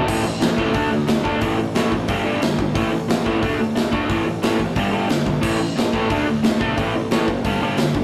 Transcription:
0.07 A1 A2 E3 A3, kick, crash
0.24 A2 E3
0.40 A1 A2 E3, snare, open hi-hat
0.57 C#2 A2 E3 A3, kick
0.74 D2 D3 A3 D4, kick, open hi-hat
0.91 D2 D3 A3
1.07 D2 D3 A3, snare, open hi-hat
1.24 D2 D3 A3 D4, kick
1.41 A1 A2 E3 A3, kick, open hi-hat
1.58 A1 A2 E3
1.75 A1 A2 E3 A3, snare, open hi-hat
1.92 A1 A2 E3, kick
2.08 G1 G2 D3 G3, kick, open hi-hat
2.25 G1 G2 D3 G3
2.41 G1 G2 D3, snare, open hi-hat
2.58 G1 G2 D3, kick
2.75 A1 A2 E3 A3, kick, open hi-hat
2.91 A2 E3
3.08 A1 A2 E3, snare, open hi-hat
3.25 A1 A2 E3 A3, kick
3.42 D2 D3 A3 D4, kick, open hi-hat
3.58 D2 D3 A3
3.75 D2 D3 A3, snare, open hi-hat
3.91 D2 D3 A3 D4, kick
4.09 A1 A2 E3 A3, kick, open hi-hat
4.25 A1 A2 E3
4.42 A1 A2 E3 A3, snare, open hi-hat
4.58 A1 A2 E3, kick
4.76 G1 G2 D3 G3, kick, open hi-hat
4.91 G1 G2 D3 G3
5.09 G1 G2 D3, snare, open hi-hat
5.26 B1 G2 D3, kick
5.41 A1 A2 E3 A3, kick, crash
5.59 A2 E3
5.76 A1 A2 E3, snare, open hi-hat
5.93 A1 A2 E3 A3, kick
6.10 D2 D3 A3 D4, kick, open hi-hat
6.27 D2 D3 A3
6.43 D2 D3 A3, snare, open hi-hat
6.60 B1 D3 A3 D4, kick
6.77 A1 A2 E3 A3, kick, open hi-hat
6.95 A1 A2 E3
7.11 A1 A2 E3 A3, snare, open hi-hat
7.28 F#1 A2 E3, kick
7.44 G1 G2 D3 G3, kick, open hi-hat
7.61 G1 G2 D3 G3
7.77 G1 G2 D3, snare, open hi-hat
7.95 G1 G2 D3, kick

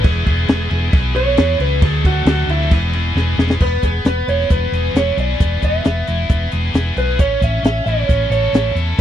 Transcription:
0.03 E1 B3 E4 G#4, kick, crash
0.26 E1 B3 E4 G#4, kick, crash
0.47 E1 B3 E4 G#4, snare, crash
0.70 E1 B3 E4 G#4, crash
0.91 B1 B3 E4 G#4, kick, crash
1.14 B3 E4 G#4 C#5, crash
1.37 E2 B3 E4 G#4, snare, crash
1.59 C#2 B3 E4 G#4 B4, crash
1.82 D2 F#3 A3 D4 G#4 A4, kick, crash
2.05 F#3 A3 D4 F#4 A4, kick, crash
2.25 D2 F#3 A3 D4 F#4 A4, snare, crash
2.47 D2 F#3 A3 D4 E4 A4, crash
2.62 snare
2.71 E1 E3 B3 E4 G#4, kick, crash
2.93 E3 B3 E4 G#4, snare, crash
3.15 E1 E3 B3 E4 G#4, snare
3.38 E1 E3 B3 E4 G#4, snare
3.50 snare
3.60 E1 B3 B4, kick, crash
3.83 E1 B3 G#4, kick, closed hi-hat
4.04 E1 B3 B4, snare, closed hi-hat
4.28 E1 E4 C#5, closed hi-hat
4.41 snare
4.50 E1 B3 B4, kick, closed hi-hat
4.72 E1 G#4, snare, closed hi-hat
4.94 E1 E4 C#5, snare, closed hi-hat
5.17 B1 G#4 D5, closed hi-hat
5.40 E1 B3, kick, closed hi-hat
5.62 E1 B3 E5, kick, closed hi-hat
5.85 E1 B3, snare, closed hi-hat
6.07 E1 E4, closed hi-hat
6.29 E1 B3, kick, closed hi-hat
6.52 E1 G#4, closed hi-hat
6.74 E1 E4, snare, closed hi-hat
6.96 B1 G#4 B4, closed hi-hat
7.19 A1 C#4 C#5, kick, closed hi-hat
7.41 A1 C#4 E5, kick, closed hi-hat
7.63 A1 C#4 E5, snare, closed hi-hat
7.86 A1 E4 C#5, closed hi-hat
8.08 A1 C#4, kick, closed hi-hat
8.30 A1 A4 C#5, closed hi-hat
8.53 A1 E4, snare, closed hi-hat
8.75 E2 A4, closed hi-hat

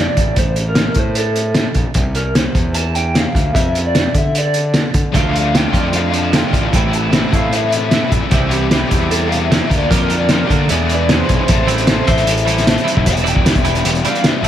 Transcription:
0.00 D5
0.17 A1, kick, closed hi-hat
0.36 A1 C5, kick, closed hi-hat
0.56 closed hi-hat
0.69 A#4
0.75 snare, closed hi-hat
0.94 A2, kick, closed hi-hat
0.99 C5
1.15 A4, closed hi-hat
1.36 closed hi-hat
1.54 snare, closed hi-hat
1.74 A#1, kick, closed hi-hat
1.94 C2, kick, closed hi-hat
2.15 A#4, closed hi-hat
2.35 C5, snare, closed hi-hat
2.55 E2, kick, closed hi-hat
2.74 A5, closed hi-hat
2.95 G5, closed hi-hat
3.15 F5, snare, closed hi-hat
3.35 D2, kick, closed hi-hat
3.54 F2 E5, kick, closed hi-hat
3.75 closed hi-hat
3.86 D5
3.95 snare, closed hi-hat
4.14 D3 E5, kick, closed hi-hat
4.35 D5, closed hi-hat
4.54 closed hi-hat
4.74 snare, closed hi-hat
4.94 D3, kick, closed hi-hat
5.12 D2 D3 F3 A3 D4 F4 F5, kick, closed hi-hat
5.17 D4 F4
5.33 A3 D4 F4 F5, closed hi-hat
5.52 D3 F3 A3 D4 F4, snare, closed hi-hat
5.57 F4 G5
5.73 F2 A3 D4 F4, kick, closed hi-hat
5.77 A3
5.92 F3 A3 D4 F4 F5, closed hi-hat
6.12 A3 D4 F4, closed hi-hat
6.18 A5
6.32 D3 F3 A3 D4 F4 G5, snare, closed hi-hat
6.52 A1 A3 D4 F4, kick, closed hi-hat
6.72 A1 A2 E3 A3 C4 E4 G5, kick, closed hi-hat
6.76 E4
6.91 C4 E4, closed hi-hat
6.96 A5
7.10 E3 A3 C4 E4, snare, closed hi-hat
7.15 E4
7.31 A2 C4 E4, kick, closed hi-hat
7.35 A3 F5
7.51 E3 C4 E4, closed hi-hat
7.56 E5
7.70 C4 E4, closed hi-hat
7.76 E5
7.89 A2 E3 C4 E4, snare, closed hi-hat
7.93 E3 A3 C4 E4
8.09 A#1 C4 E4, kick, closed hi-hat
8.13 A3 C4
8.29 C2 C3 E3 G3 C4 E4 G4, kick, closed hi-hat
8.33 C4 E4
8.49 C4 E4 G4, closed hi-hat
8.70 E3 G3 C4 E4 G4, snare, closed hi-hat
8.74 E4
8.90 E2 G3 C4 E4 G4, kick, closed hi-hat
9.09 E3 C4 E4 G4 A4, closed hi-hat
9.29 C4 E4 G4 F5, closed hi-hat
9.38 E5
9.50 C3 E3 G3 C4 E4 G4, snare, closed hi-hat
9.69 D2 F3 A#3 D4 F4 A#4, kick, closed hi-hat
9.74 D3
9.78 D5
9.89 F2 D3 F3 A#3 D4 A#4, kick, closed hi-hat
9.93 F4
10.10 A#3 D4 A#4, closed hi-hat
10.18 D5
10.29 D3 F3 A#3 D4 F4 A#4, snare, closed hi-hat
10.46 D3 D4 F4 G4 A#4
10.50 A#3 D4 A4, kick, closed hi-hat
10.68 E2 B2 E3 G#3 B3 D4 G#4, closed hi-hat
10.72 E4
10.89 D4 G#4, closed hi-hat
10.94 B4 D5
11.09 E2 B2 E3 G#3 B3 D4 E4 G#4, snare, closed hi-hat
11.16 C5
11.27 B1 E3 G#3 D4 E4 G#4, kick, closed hi-hat
11.47 A1 C4 E4 A4, kick, closed hi-hat
11.52 A4 C5
11.67 E3 G3 C4 E4, closed hi-hat
11.78 closed hi-hat
11.87 C4 E4 A4, snare, closed hi-hat
11.91 A4 C5
12.07 A1 E3 G3 C4 E4 A4 C5 E5, kick, closed hi-hat
12.18 closed hi-hat
12.27 closed hi-hat
12.37 closed hi-hat
12.45 E3 G3 C4 E4 A4, closed hi-hat
12.50 E4
12.58 snare, closed hi-hat
12.67 C4 E4 A4 C5 E5, snare, closed hi-hat
12.78 closed hi-hat
12.84 E3 G3 C4 E4, closed hi-hat
12.97 B1, kick
13.05 E1 G3 B3 E4 E5 A5, kick, closed hi-hat
13.17 closed hi-hat
13.24 E3 G3 D4 E4 E5, closed hi-hat
13.29 G5
13.36 E1, kick
13.44 G3 B3 E4, snare, closed hi-hat
13.55 E1, kick, closed hi-hat
13.64 E3 G3 B3 D4 E4, closed hi-hat
13.75 closed hi-hat
13.84 E1, closed hi-hat
13.95 closed hi-hat
14.05 E3 G3 B3 D4 E4 D5 F5, closed hi-hat
14.15 closed hi-hat
14.24 G3 B3 E4 C5 E5, snare, closed hi-hat
14.43 A1 G3 E4, closed hi-hat

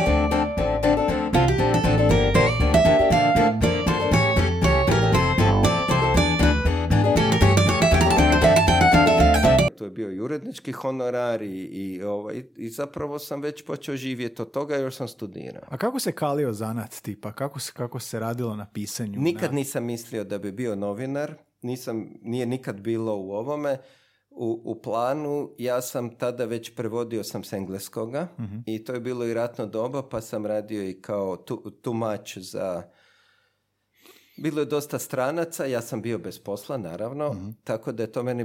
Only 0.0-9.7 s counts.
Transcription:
Already playing: D5
0.06 D2 D3 F3 C4 D4 A4
0.31 D3 F3 C4 D4 A4
0.57 A1 D3 F3 C4 D4 A4
0.83 D3 F3 C4 D4 A4
0.97 C4 D4 A4
1.08 D2 D3 F3 C4 D4 A4
1.33 C2 D3 F3 C4 D4 F4 A4
1.48 G4
1.58 A#1 D3 F3 C4 D4 A4
1.74 A4
1.84 A1 D3 F3 C4 D4 A4
1.98 C4 D4 A4
2.09 G1 D3 F3 A#3 D4 G4 A#4
2.34 A#1 D3 F3 A#3 D4 G4 C5
2.48 D5
2.60 D2 D3 F3 A#3 D4 G4
2.74 E5
2.85 F2 D3 F3 A#3 D4 G4
2.99 A#3 D4 G4, muted upright bass stroke
3.10 A#2 D3 F3 A#3 D4 A4 F5
3.35 A2 D3 F3 A#3 D4 A4
3.60 F2 D3 F3 A#3 D4 A4 D5
3.86 G2 D3 F3 A#3 D4 A4 C5
4.00 A#3 D4 A4
4.11 A2 C#3 E3 A3 C#4 G4 C#5
4.36 F2 C#3 E3 A3 C#4 G4 A4
4.61 C#2 C#3 E3 A3 C#4 G4 C#5
4.87 A1 C#3 E3 A3 C#4 G4
4.91 A#4
5.01 A3 C#4 G4
5.12 F1 F3 C4 E4 A4 C5
5.38 G1 F3 C4 E4 A4
5.63 A1 F3 C4 E4 A4 D5
5.77 muted upright bass stroke
5.88 C2 F3 C4 E4 A4 C5
6.02 C4 E4 A4
6.14 E2 E3 B3 D4 G#4 D5
6.39 D2 E3 B3 D4 G#4 B4
6.64 E2 E3 B3 D4 G#4
6.90 G#2 E3 B3 D4 G#4
7.04 B3 D4 G#4
7.15 A2 C#3 E3 A3 C#4 G4 A4
7.32 A#4
7.41 G2 C#3 E3 A3 C#4 G4 C#5
7.57 D5
7.66 F2 C#3 E3 A3 C#4 G4 C#5
7.80 E5, muted upright bass stroke
7.91 E2 C#3 E3 A3 C#4 G4 G5
8.01 G4 A#5
8.06 A3 C#4
8.10 A5
8.16 D2 D3 F3 C4 D4 A4 G5
8.32 C5
8.41 G2 D3 F3 C4 D4 A4 E5
8.56 A5
8.67 F2 D3 F3 C4 D4 A4 G5
8.81 F#5
8.92 E2 D3 F3 C4 D4 A4 F5
9.06 C4 D4 A4 E5
9.17 D2 D3 F3 C4 D4 A4 F5
9.34 G5
9.42 C2 D3 F3 C4 D4 A4 E5
9.58 D5

